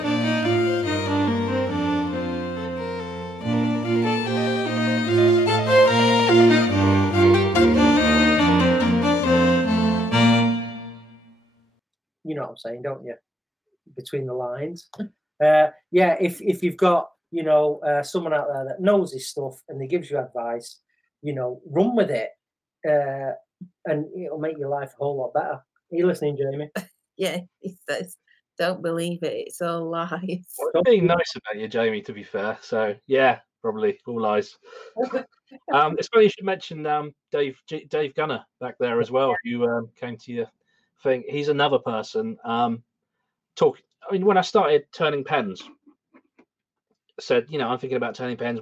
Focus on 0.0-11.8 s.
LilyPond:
<<
  \new Staff \with { instrumentName = "Violin" } { \time 4/4 \key bes \major \tempo 4 = 143 d''8 ees''8 f''4 ees''8 d''8 bes'8 c''8 | d''4 c''2~ c''8 r8 | d''4 f''8 a''8 g''4 ees''4 | f''4 a''8 c'''8 bes''4 f''8 ees''8 |
d''4 f''8 g''8 f''8 d''8 ees''4 | d''8 c''8 bes'8 d''8 c''4 a'4 | bes'8 r2. r8 | }
  \new Staff \with { instrumentName = "Violin" } { \time 4/4 \key bes \major d''4 d''8 c''8 bes'4 bes'4 | a'4 f'4 a'8 bes'8 a'4 | d''16 bes'16 d''16 bes'16 d''16 bes'16 d''16 bes'16 c''16 ees''16 c''16 ees''16 c''16 ees''16 c''16 ees''16 | f''16 ees''16 f''16 ees''16 f''16 ees''16 f''16 ees''16 f''16 d''16 f''16 d''16 f''16 d''16 f''16 d''16 |
g'16 bes'16 g'16 bes'16 g'16 bes'16 g'16 bes'16 c''16 bes'16 c''16 bes'16 c''16 bes'16 c''16 bes'16 | d''16 bes'16 d''16 bes'16 d''16 bes'16 d''16 bes'16 c''16 a'16 c''16 a'16 c''16 a'16 c''16 a'16 | d''8 r2. r8 | }
  \new Staff \with { instrumentName = "Viola" } { \time 4/4 \key bes \major d'8 ees'8 f'4 ees'8 d'8 bes8 c'8 | d'4 c'2~ c'8 r8 | d'4 f'8 a'8 g'4 ees'4 | f'4 a'8 c''8 bes'4 f'8 ees'8 |
d'4 f'8 g'8 f'8 d'8 ees'4 | d'8 c'8 bes8 d'8 c'4 a4 | bes8 r2. r8 | }
  \new Staff \with { instrumentName = "Cello" } { \clef bass \time 4/4 \key bes \major bes,4 a,4 g,2 | f,2.~ f,8 r8 | bes,4 bes,4 bes,4 bes,4 | a,4 a,4 bes,4 bes,4 |
g,4 g,4 ees,4 ees,4 | f,4 f,4 f,4 f,4 | bes,8 r2. r8 | }
>>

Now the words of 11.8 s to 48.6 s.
you know what I'm saying, don't you? Between the lines. uh, yeah, if, if you've got, you know, uh, someone out there that knows this stuff and they gives you advice, you know, run with it. Uh, and it'll make your life a whole lot better. Are you listening, Jamie? Yeah, he says, don't believe it. It's all lies. Well, being nice about you, Jamie. To be fair, so yeah, probably all lies. um, it's funny you should mention um, Dave G- Dave Gunner back there as well, who um, came to your thing. He's another person. Um, talk. I mean, when I started turning pens, I said, you know, I'm thinking about turning pens.